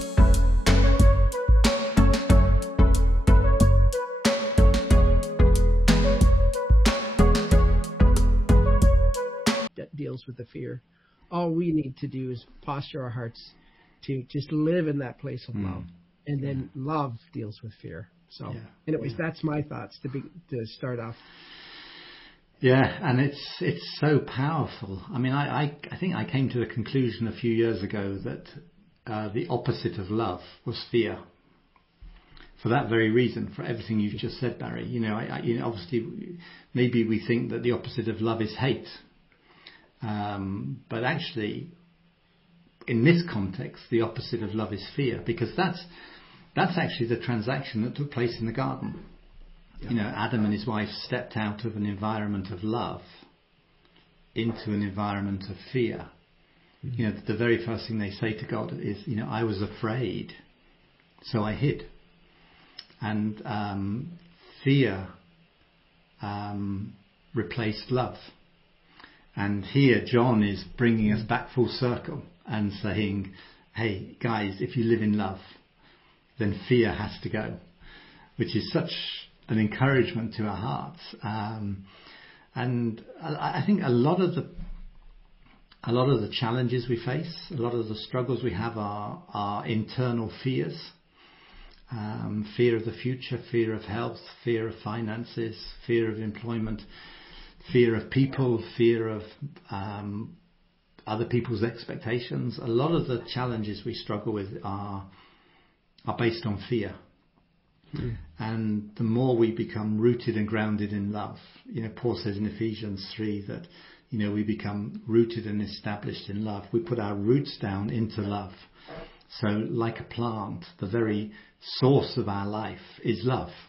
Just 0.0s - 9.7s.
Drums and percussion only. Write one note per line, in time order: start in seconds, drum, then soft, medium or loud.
0.01 closed hi-hat medium
0.18 kick medium
0.34 closed hi-hat medium
0.67 snare loud
0.67 clap loud
0.67 closed hi-hat soft
0.99 kick medium
0.99 closed hi-hat medium
1.32 closed hi-hat medium
1.48 kick loud
1.64 cross-stick medium
1.64 snare loud
1.64 clap medium
1.64 closed hi-hat medium
1.97 closed hi-hat medium
2.13 snare medium
2.30 kick loud
2.30 closed hi-hat medium
2.62 closed hi-hat medium
2.79 kick medium
2.95 closed hi-hat medium
3.27 kick medium
3.27 closed hi-hat soft
3.60 closed hi-hat medium
3.93 closed hi-hat medium
4.25 cross-stick medium
4.25 snare loud
4.25 clap medium
4.25 closed hi-hat medium
4.58 kick loud
4.58 closed hi-hat medium
4.74 snare medium
4.90 kick loud
4.90 closed hi-hat medium
5.23 closed hi-hat medium
5.39 kick medium
5.55 closed hi-hat medium
5.88 snare loud
5.88 clap loud
5.88 closed hi-hat soft
6.21 kick loud
6.21 closed hi-hat medium
6.54 closed hi-hat medium
6.70 kick loud
6.86 cross-stick medium
6.86 snare loud
6.86 clap medium
6.86 closed hi-hat medium
7.19 closed hi-hat medium
7.35 snare medium
7.51 kick loud
7.51 closed hi-hat medium
7.84 closed hi-hat medium
8.00 kick medium
8.16 cross-stick medium
8.16 closed hi-hat medium
8.49 kick medium
8.49 closed hi-hat soft
8.82 kick medium
8.82 closed hi-hat medium
9.14 closed hi-hat medium
9.47 cross-stick medium
9.47 snare loud
9.47 clap medium
9.47 closed hi-hat medium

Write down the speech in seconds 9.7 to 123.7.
deals with the fear. All we need to do is posture our hearts to just live in that place of mm. And then yeah. love deals with fear. So, yeah. anyways, yeah. that's my thoughts to be to start off. Yeah, and it's it's so powerful. I mean, I I, I think I came to the conclusion a few years ago that uh, the opposite of love was fear. For that very reason, for everything you've just said, Barry. You know, I, I, you know, obviously, maybe we think that the opposite of love is hate, um, but actually, in this context, the opposite of love is fear, because that's that's actually the transaction that took place in the garden. Yeah. You know, Adam and his wife stepped out of an environment of love into an environment of fear. Mm-hmm. You know, the very first thing they say to God is, you know, I was afraid, so I hid. And um, fear um, replaced love. And here John is bringing us back full circle and saying, hey guys, if you live in love, then fear has to go, which is such an encouragement to our hearts. Um, and I, I think a lot of the a lot of the challenges we face, a lot of the struggles we have are, are internal fears. Um, fear of the future, fear of health, fear of finances, fear of employment, fear of people, fear of um, other people's expectations. A lot of the challenges we struggle with are are based on fear. Mm. And the more we become rooted and grounded in love, you know, Paul says in Ephesians 3 that, you know, we become rooted and established in love. We put our roots down into love. So like a plant, the very source of our life is love.